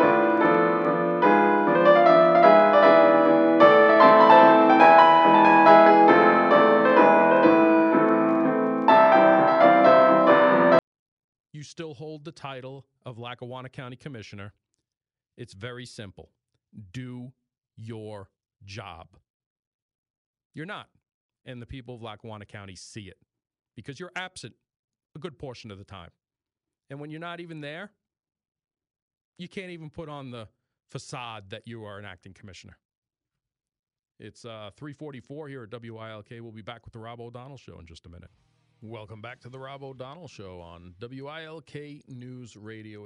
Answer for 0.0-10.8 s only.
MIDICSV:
0, 0, Header, 1, 2, 480
1, 0, Start_track
1, 0, Key_signature, 0, "minor"
1, 0, Tempo, 409836
1, 36, Time_signature, 3, 2, 24, 8
1, 2440, Tempo, 392157
1, 5800, Tempo, 422535
1, 7240, Tempo, 449438
1, 8680, Tempo, 481155
1, 11080, Tempo, 442804
1, 12098, End_track
2, 0, Start_track
2, 0, Title_t, "Grand piano"
2, 0, Program_c, 0, 0
2, 0, Note_on_c, 0, 71, 89
2, 11, Note_on_c, 0, 65, 62
2, 17, Note_on_c, 0, 62, 64
2, 33, Note_on_c, 0, 45, 66
2, 234, Control_c, 0, 64, 127
2, 460, Note_off_c, 0, 65, 0
2, 463, Note_off_c, 0, 62, 0
2, 476, Note_on_c, 0, 69, 79
2, 487, Note_off_c, 0, 71, 0
2, 489, Note_on_c, 0, 65, 57
2, 490, Note_off_c, 0, 45, 0
2, 491, Note_on_c, 0, 62, 62
2, 503, Note_on_c, 0, 53, 50
2, 509, Note_on_c, 0, 59, 49
2, 958, Note_off_c, 0, 53, 0
2, 961, Note_off_c, 0, 59, 0
2, 997, Note_on_c, 0, 53, 50
2, 998, Note_off_c, 0, 62, 0
2, 1001, Note_on_c, 0, 59, 51
2, 1015, Note_on_c, 0, 62, 54
2, 1023, Control_c, 0, 64, 0
2, 1416, Note_off_c, 0, 65, 0
2, 1420, Note_off_c, 0, 53, 0
2, 1422, Note_off_c, 0, 59, 0
2, 1430, Note_off_c, 0, 62, 0
2, 1430, Note_on_c, 0, 71, 94
2, 1445, Note_on_c, 0, 68, 66
2, 1449, Note_on_c, 0, 65, 69
2, 1457, Note_off_c, 0, 69, 0
2, 1460, Note_on_c, 0, 44, 70
2, 1667, Control_c, 0, 64, 127
2, 1932, Note_off_c, 0, 44, 0
2, 1954, Note_on_c, 0, 62, 61
2, 1955, Note_on_c, 0, 53, 54
2, 1956, Note_on_c, 0, 59, 53
2, 1966, Control_c, 0, 64, 0
2, 2021, Note_off_c, 0, 68, 0
2, 2024, Note_off_c, 0, 65, 0
2, 2049, Note_on_c, 0, 72, 72
2, 2058, Note_off_c, 0, 71, 0
2, 2171, Note_on_c, 0, 74, 105
2, 2188, Note_off_c, 0, 72, 0
2, 2290, Note_on_c, 0, 77, 88
2, 2307, Note_off_c, 0, 74, 0
2, 2393, Note_off_c, 0, 62, 0
2, 2394, Note_off_c, 0, 53, 0
2, 2394, Note_off_c, 0, 59, 0
2, 2410, Note_on_c, 0, 76, 100
2, 2423, Note_off_c, 0, 77, 0
2, 2438, Note_on_c, 0, 53, 52
2, 2444, Note_on_c, 0, 59, 50
2, 2453, Note_on_c, 0, 62, 63
2, 2766, Note_on_c, 0, 77, 93
2, 2772, Note_off_c, 0, 76, 0
2, 2854, Note_off_c, 0, 53, 0
2, 2857, Note_off_c, 0, 59, 0
2, 2860, Note_on_c, 0, 76, 104
2, 2862, Note_off_c, 0, 62, 0
2, 2871, Note_on_c, 0, 71, 79
2, 2877, Note_on_c, 0, 68, 84
2, 2890, Note_off_c, 0, 77, 0
2, 2891, Note_on_c, 0, 44, 73
2, 3119, Control_c, 0, 64, 127
2, 3214, Note_off_c, 0, 71, 0
2, 3217, Note_off_c, 0, 68, 0
2, 3234, Note_off_c, 0, 76, 0
2, 3234, Note_on_c, 0, 74, 93
2, 3348, Note_on_c, 0, 76, 102
2, 3358, Note_on_c, 0, 71, 74
2, 3359, Note_off_c, 0, 44, 0
2, 3360, Note_on_c, 0, 68, 72
2, 3369, Note_off_c, 0, 74, 0
2, 3371, Note_on_c, 0, 52, 58
2, 3379, Note_on_c, 0, 62, 70
2, 3382, Note_on_c, 0, 59, 58
2, 3816, Note_off_c, 0, 52, 0
2, 3820, Note_off_c, 0, 62, 0
2, 3821, Note_off_c, 0, 59, 0
2, 3871, Note_on_c, 0, 52, 58
2, 3881, Note_on_c, 0, 59, 56
2, 3882, Note_on_c, 0, 62, 60
2, 3885, Control_c, 0, 64, 0
2, 4285, Note_off_c, 0, 71, 0
2, 4286, Note_off_c, 0, 68, 0
2, 4298, Note_off_c, 0, 52, 0
2, 4298, Note_on_c, 0, 74, 124
2, 4303, Note_off_c, 0, 59, 0
2, 4304, Note_off_c, 0, 62, 0
2, 4307, Note_on_c, 0, 69, 88
2, 4322, Note_on_c, 0, 45, 83
2, 4329, Note_off_c, 0, 76, 0
2, 4547, Control_c, 0, 64, 127
2, 4653, Note_on_c, 0, 76, 87
2, 4660, Note_off_c, 0, 69, 0
2, 4683, Note_off_c, 0, 74, 0
2, 4787, Note_off_c, 0, 76, 0
2, 4787, Note_on_c, 0, 84, 109
2, 4804, Note_on_c, 0, 81, 79
2, 4805, Note_on_c, 0, 76, 90
2, 4806, Note_off_c, 0, 45, 0
2, 4816, Note_on_c, 0, 52, 70
2, 4824, Note_on_c, 0, 57, 67
2, 4829, Note_on_c, 0, 60, 66
2, 5034, Note_on_c, 0, 83, 93
2, 5052, Note_off_c, 0, 76, 0
2, 5052, Note_off_c, 0, 81, 0
2, 5062, Note_off_c, 0, 84, 0
2, 5149, Note_on_c, 0, 81, 123
2, 5165, Note_on_c, 0, 72, 93
2, 5168, Note_on_c, 0, 76, 92
2, 5181, Note_off_c, 0, 83, 0
2, 5269, Note_off_c, 0, 52, 0
2, 5273, Note_off_c, 0, 57, 0
2, 5275, Note_off_c, 0, 60, 0
2, 5293, Note_on_c, 0, 52, 61
2, 5309, Note_on_c, 0, 57, 64
2, 5311, Note_on_c, 0, 60, 71
2, 5343, Control_c, 0, 64, 0
2, 5624, Note_off_c, 0, 72, 0
2, 5626, Note_off_c, 0, 76, 0
2, 5637, Note_on_c, 0, 79, 105
2, 5651, Note_off_c, 0, 81, 0
2, 5734, Note_off_c, 0, 52, 0
2, 5743, Note_off_c, 0, 57, 0
2, 5744, Note_off_c, 0, 60, 0
2, 5763, Note_on_c, 0, 80, 127
2, 5771, Note_on_c, 0, 71, 93
2, 5778, Note_off_c, 0, 79, 0
2, 5781, Note_on_c, 0, 76, 93
2, 5786, Note_on_c, 0, 40, 76
2, 5977, Note_on_c, 0, 83, 124
2, 6002, Note_off_c, 0, 71, 0
2, 6007, Note_off_c, 0, 76, 0
2, 6015, Note_off_c, 0, 80, 0
2, 6020, Control_c, 0, 64, 127
2, 6261, Note_off_c, 0, 40, 0
2, 6272, Note_on_c, 0, 52, 67
2, 6275, Note_on_c, 0, 56, 64
2, 6279, Note_on_c, 0, 59, 69
2, 6381, Note_off_c, 0, 83, 0
2, 6384, Note_on_c, 0, 81, 82
2, 6502, Note_on_c, 0, 80, 113
2, 6520, Note_off_c, 0, 81, 0
2, 6721, Note_off_c, 0, 52, 0
2, 6723, Note_off_c, 0, 56, 0
2, 6725, Note_off_c, 0, 59, 0
2, 6744, Note_on_c, 0, 76, 108
2, 6756, Note_on_c, 0, 68, 93
2, 6756, Note_on_c, 0, 71, 92
2, 6757, Note_off_c, 0, 80, 0
2, 6763, Note_on_c, 0, 52, 63
2, 6766, Note_on_c, 0, 56, 60
2, 6773, Note_on_c, 0, 59, 62
2, 6781, Control_c, 0, 64, 0
2, 6957, Note_off_c, 0, 68, 0
2, 6974, Note_on_c, 0, 68, 101
2, 6982, Note_off_c, 0, 71, 0
2, 6994, Note_off_c, 0, 76, 0
2, 7191, Note_off_c, 0, 52, 0
2, 7192, Note_off_c, 0, 56, 0
2, 7195, Note_off_c, 0, 59, 0
2, 7221, Note_on_c, 0, 69, 101
2, 7223, Note_off_c, 0, 68, 0
2, 7230, Note_on_c, 0, 65, 78
2, 7232, Note_on_c, 0, 60, 77
2, 7238, Note_on_c, 0, 41, 77
2, 7240, Note_on_c, 0, 48, 56
2, 7250, Note_on_c, 0, 57, 62
2, 7451, Control_c, 0, 64, 127
2, 7657, Note_off_c, 0, 48, 0
2, 7663, Note_off_c, 0, 57, 0
2, 7663, Note_off_c, 0, 65, 0
2, 7664, Note_off_c, 0, 60, 0
2, 7674, Note_off_c, 0, 69, 0
2, 7679, Note_on_c, 0, 74, 103
2, 7686, Note_off_c, 0, 41, 0
2, 7690, Note_on_c, 0, 69, 68
2, 7707, Note_on_c, 0, 40, 63
2, 7708, Note_on_c, 0, 52, 45
2, 7711, Note_on_c, 0, 57, 51
2, 7717, Control_c, 0, 64, 0
2, 7719, Note_on_c, 0, 60, 52
2, 7936, Control_c, 0, 64, 127
2, 8038, Note_off_c, 0, 69, 0
2, 8046, Note_on_c, 0, 72, 85
2, 8058, Note_off_c, 0, 74, 0
2, 8151, Note_off_c, 0, 52, 0
2, 8152, Note_off_c, 0, 57, 0
2, 8156, Note_off_c, 0, 60, 0
2, 8168, Note_on_c, 0, 71, 96
2, 8178, Note_off_c, 0, 40, 0
2, 8178, Note_off_c, 0, 72, 0
2, 8178, Note_on_c, 0, 68, 64
2, 8186, Note_on_c, 0, 64, 68
2, 8195, Note_on_c, 0, 40, 67
2, 8197, Note_on_c, 0, 52, 49
2, 8199, Note_on_c, 0, 56, 52
2, 8205, Control_c, 0, 64, 0
2, 8210, Note_on_c, 0, 59, 54
2, 8376, Control_c, 0, 64, 127
2, 8524, Note_off_c, 0, 68, 0
2, 8528, Note_off_c, 0, 64, 0
2, 8537, Note_on_c, 0, 72, 69
2, 8545, Note_off_c, 0, 71, 0
2, 8641, Note_off_c, 0, 52, 0
2, 8642, Note_off_c, 0, 56, 0
2, 8647, Note_off_c, 0, 59, 0
2, 8664, Note_on_c, 0, 71, 96
2, 8668, Note_off_c, 0, 40, 0
2, 8671, Note_off_c, 0, 72, 0
2, 8676, Note_on_c, 0, 64, 67
2, 8689, Note_on_c, 0, 45, 67
2, 8695, Control_c, 0, 64, 0
2, 8887, Control_c, 0, 64, 127
2, 9129, Note_off_c, 0, 64, 0
2, 9153, Note_on_c, 0, 69, 58
2, 9155, Note_off_c, 0, 45, 0
2, 9158, Note_off_c, 0, 71, 0
2, 9166, Note_on_c, 0, 64, 46
2, 9167, Note_on_c, 0, 60, 48
2, 9170, Note_on_c, 0, 52, 56
2, 9177, Note_on_c, 0, 57, 51
2, 9619, Note_off_c, 0, 52, 0
2, 9623, Note_off_c, 0, 57, 0
2, 9667, Control_c, 0, 64, 0
2, 9671, Note_off_c, 0, 60, 0
2, 9680, Note_on_c, 0, 52, 46
2, 9682, Note_on_c, 0, 57, 47
2, 9686, Note_on_c, 0, 60, 54
2, 9855, Note_off_c, 0, 64, 0
2, 9888, Note_off_c, 0, 69, 0
2, 10100, Note_off_c, 0, 52, 0
2, 10101, Note_off_c, 0, 57, 0
2, 10103, Note_off_c, 0, 60, 0
2, 10113, Note_on_c, 0, 81, 100
2, 10123, Note_on_c, 0, 76, 87
2, 10134, Note_on_c, 0, 48, 66
2, 10136, Note_on_c, 0, 36, 68
2, 10344, Note_off_c, 0, 76, 0
2, 10351, Note_on_c, 0, 79, 93
2, 10356, Note_off_c, 0, 81, 0
2, 10359, Note_off_c, 0, 48, 0
2, 10360, Note_off_c, 0, 36, 0
2, 10361, Control_c, 0, 64, 127
2, 10364, Note_on_c, 0, 76, 64
2, 10378, Note_on_c, 0, 52, 58
2, 10382, Note_on_c, 0, 55, 52
2, 10382, Note_on_c, 0, 60, 59
2, 10591, Note_off_c, 0, 52, 0
2, 10593, Note_off_c, 0, 55, 0
2, 10593, Note_off_c, 0, 60, 0
2, 10615, Note_on_c, 0, 48, 59
2, 10616, Note_on_c, 0, 36, 58
2, 10617, Control_c, 0, 64, 0
2, 10692, Note_off_c, 0, 76, 0
2, 10706, Note_on_c, 0, 76, 79
2, 10723, Note_off_c, 0, 79, 0
2, 10835, Note_on_c, 0, 77, 99
2, 10838, Note_off_c, 0, 76, 0
2, 10845, Note_on_c, 0, 74, 80
2, 10846, Note_off_c, 0, 48, 0
2, 10847, Note_off_c, 0, 36, 0
2, 10852, Note_on_c, 0, 52, 58
2, 10863, Note_on_c, 0, 55, 55
2, 10865, Note_on_c, 0, 60, 63
2, 11059, Note_off_c, 0, 52, 0
2, 11062, Note_off_c, 0, 74, 0
2, 11065, Note_off_c, 0, 55, 0
2, 11066, Note_off_c, 0, 60, 0
2, 11073, Note_off_c, 0, 77, 0
2, 11073, Note_on_c, 0, 76, 98
2, 11086, Note_on_c, 0, 72, 81
2, 11093, Note_on_c, 0, 48, 62
2, 11098, Note_on_c, 0, 36, 65
2, 11320, Note_off_c, 0, 48, 0
2, 11322, Note_off_c, 0, 36, 0
2, 11337, Note_on_c, 0, 52, 54
2, 11342, Note_on_c, 0, 60, 56
2, 11343, Note_on_c, 0, 55, 54
2, 11523, Note_off_c, 0, 72, 0
2, 11532, Note_on_c, 0, 74, 97
2, 11539, Note_off_c, 0, 52, 0
2, 11540, Note_on_c, 0, 71, 75
2, 11542, Note_off_c, 0, 60, 0
2, 11543, Note_off_c, 0, 55, 0
2, 11549, Note_off_c, 0, 76, 0
2, 11559, Note_on_c, 0, 36, 69
2, 11559, Note_on_c, 0, 48, 75
2, 11755, Control_c, 0, 64, 127
2, 11785, Note_off_c, 0, 36, 0
2, 11785, Note_off_c, 0, 48, 0
2, 11796, Note_on_c, 0, 53, 57
2, 11802, Note_on_c, 0, 55, 55
2, 11805, Note_on_c, 0, 59, 61
2, 11996, Note_off_c, 0, 71, 0
2, 12016, Note_off_c, 0, 53, 0
2, 12019, Note_off_c, 0, 55, 0
2, 12020, Note_off_c, 0, 59, 0
2, 12020, Note_on_c, 0, 76, 95
2, 12026, Note_off_c, 0, 74, 0
2, 12029, Note_on_c, 0, 72, 68
2, 12040, Note_on_c, 0, 48, 61
2, 12046, Note_on_c, 0, 36, 60
2, 12053, Control_c, 0, 64, 0
2, 12098, Note_off_c, 0, 36, 0
2, 12098, Note_off_c, 0, 48, 0
2, 12098, Note_off_c, 0, 72, 0
2, 12098, Note_off_c, 0, 76, 0
2, 12098, End_track
0, 0, End_of_file